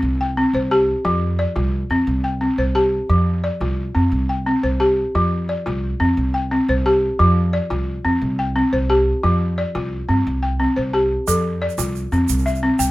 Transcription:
0.02 upright bass C2
0.21 balafon G5
0.37 balafon C4
0.53 upright bass C2, balafon C5
0.71 balafon G4 A5
1.05 upright bass F2, balafon F3 F4
1.39 balafon D5
1.56 upright bass C2, balafon F4
1.90 upright bass F2, balafon C4
2.07 upright bass C2
2.24 balafon G5
2.41 balafon C4
2.58 upright bass C2, balafon C5
2.75 balafon G4 A5
3.09 upright bass F2, balafon F3
3.44 balafon D5
3.61 upright bass C2, balafon F4
3.95 upright bass F2, balafon C4
4.12 upright bass C2
4.29 balafon G5
4.47 balafon C4
4.63 upright bass C2, balafon C5
4.80 balafon G4 A5
5.15 upright bass F2, balafon F3 F4
5.49 balafon D5
5.66 upright bass C2, balafon F4
6.00 upright bass F2, balafon C4
6.17 upright bass C2
6.34 balafon G5
6.51 balafon C4
6.69 upright bass C2, balafon C5
6.86 balafon G4 A5
7.19 upright bass F2, balafon F3 F4
7.53 balafon D5
7.70 upright bass C2, balafon F4
8.05 upright bass F2, balafon C4
8.22 upright bass C2
8.39 balafon G5
8.56 balafon C4
8.73 upright bass C2, balafon C5
8.90 balafon G4 A5
9.23 upright bass F2, balafon F3 F4
9.58 balafon D5
9.75 upright bass C2, balafon F4
10.09 upright bass G2, balafon C4
10.27 upright bass C2
10.43 balafon G5
10.60 balafon C4
10.76 upright bass C2, balafon C5
10.93 balafon G4 A5
11.28 upright bass F2, balafon F3 A4, shaker
11.62 balafon D5
11.70 shaker
11.78 upright bass C2, balafon F4, shaker
11.96 shaker
12.12 upright bass F2, balafon C4, shaker
12.29 upright bass C2, shaker
12.38 shaker
12.46 balafon E5, shaker
12.55 shaker
12.63 balafon C4
12.79 upright bass C2, balafon G5, shaker

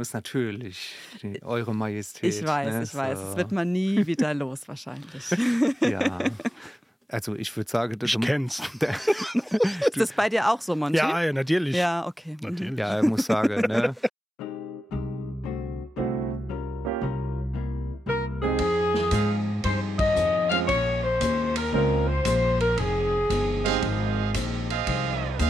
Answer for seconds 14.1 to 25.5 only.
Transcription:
14.39 hollow-body jazz guitar C3 G#3 D#4 G4
14.91 upright bass C2, hollow-body jazz guitar C3 G#3 D#4 G4
15.44 hollow-body jazz guitar D3 A3 C4 F#4
15.96 upright bass C2, hollow-body jazz guitar D3 A3 C4 F#4, grand piano A3 C4 E4 F#4
16.49 hollow-body jazz guitar G3 C#4 F4 A#4
16.85 grand piano A#3 C#4 F4 G4
17.01 upright bass C2, hollow-body jazz guitar G3 C#4 F4 A#4
17.54 hollow-body jazz guitar C3 G3 A#3 E4
18.06 upright bass C2, hollow-body jazz guitar C3 G3 A#3 E4, saxophone section A#4
18.42 grand piano F2 G#3 C4 D#4 G4, saxophone section G#4
18.59 upright bass F2, hollow-body jazz guitar F3 C4 D#4 G#4, kick, ride
18.94 snare
19.11 upright bass G#2, hollow-body jazz guitar F3 C4 D#4 G#4, trumpet section G#4 C5 D#5 F5, kick, hi-hat pedal, ride
19.64 upright bass G2, hollow-body jazz guitar F3 C4 D#4 G#4, saxophone section C5, kick, ride
19.99 saxophone section D#5, kick, ride
20.16 upright bass F2, hollow-body jazz guitar F3 C4 D#4 G#4, hi-hat pedal
20.50 grand piano G#3 C4 C#4 F4, saxophone section F5, ride
20.68 upright bass A#1, hollow-body jazz guitar A#2 G#3 C#4 F4, saxophone section C#5, kick, ride
21.04 saxophone section C5
21.21 upright bass D#2, hollow-body jazz guitar A#2 G#3 C#4 F4, kick, hi-hat pedal, ride
21.56 saxophone section A#4, ride
21.72 upright bass C#2, hollow-body jazz guitar A#2 G#3 C#4 F4, grand piano G#3 C4 C#4 F4, saxophone section A#4, kick
22.07 saxophone section C5
22.25 upright bass A#1, hollow-body jazz guitar A#2 G#3 C#4 F4, kick, hi-hat pedal, ride
22.60 saxophone section A#4, ride
22.77 upright bass F1, hollow-body jazz guitar F2 D#3 G#3 C4, saxophone section G#4, kick, ride
23.29 upright bass G1, hollow-body jazz guitar F2 D#3 G#3 C4, kick, hi-hat pedal, ride
23.65 grand piano G#3 C4 D#4 G4, trumpet section G#4 C5 D#5 F5, ride
23.81 upright bass G#1, hollow-body jazz guitar F2 D#3 G#3 C4, kick, ride
24.34 upright bass A#1, hollow-body jazz guitar F2 D#3 G#3 C4, kick, hi-hat pedal, ride
24.70 trumpet section G#4 C5 D#5 F5, ride
24.87 upright bass C2, hollow-body jazz guitar F2 D#3 G#3 C4, kick, ride
25.38 upright bass D#2, hollow-body jazz guitar F2 D#3 G#3 C4, trumpet section G#4 C5 D#5 F5, kick, hi-hat pedal, ride

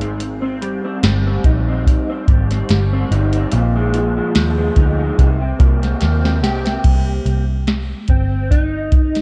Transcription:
Already playing: picked electric bass G#1, clean electric guitar G#2 D#3 D#4
0.01 clean electric guitar C4, closed hi-hat
0.20 closed hi-hat
0.42 clean electric guitar C4
0.61 clean electric guitar G3, closed hi-hat
0.85 clean electric guitar C4
1.03 picked electric bass G1, clean electric guitar G3, snare, closed hi-hat
1.27 clean electric guitar C4
1.44 picked electric bass A#1, clean electric guitar D#4, kick, closed hi-hat
1.68 clean electric guitar C4
1.87 kick, closed hi-hat
2.09 clean electric guitar C4
2.28 picked electric bass G#1, clean electric guitar G3, kick, closed hi-hat
2.51 clean electric guitar C4, snare, closed hi-hat
2.69 picked electric bass G1, clean electric guitar G3, snare, closed hi-hat
2.93 clean electric guitar C4
3.11 picked electric bass G1, clean electric guitar D#4, closed hi-hat
3.33 clean electric guitar C4, closed hi-hat
3.52 picked electric bass A#1, clean electric guitar A#2, closed hi-hat
3.76 clean electric guitar G#3
3.94 clean electric guitar F3, closed hi-hat
4.17 clean electric guitar G#3
4.35 picked electric bass D#2, clean electric guitar F3, snare, closed hi-hat
4.58 clean electric guitar G#3
4.76 picked electric bass D2, clean electric guitar D#4, kick, closed hi-hat
4.99 clean electric guitar G#3
5.19 picked electric bass C2, clean electric guitar C3, kick, closed hi-hat
5.41 clean electric guitar C4
5.59 picked electric bass C2, clean electric guitar A#3, kick, closed hi-hat
5.82 clean electric guitar C4, snare, closed hi-hat
6.01 picked electric bass D#2, clean electric guitar A#3, snare, closed hi-hat
6.24 clean electric guitar C4, snare
6.43 picked electric bass C2, clean electric guitar G4, snare, closed hi-hat
6.65 clean electric guitar C4, snare, closed hi-hat
6.84 picked electric bass C2, kick, closed hi-hat, crash
7.25 picked electric bass C2, closed hi-hat
7.67 snare, closed hi-hat
8.08 picked electric bass G1, clean electric guitar C4, kick, closed hi-hat
8.51 clean electric guitar D#4, kick, closed hi-hat
8.92 kick, closed hi-hat
9.15 snare, closed hi-hat

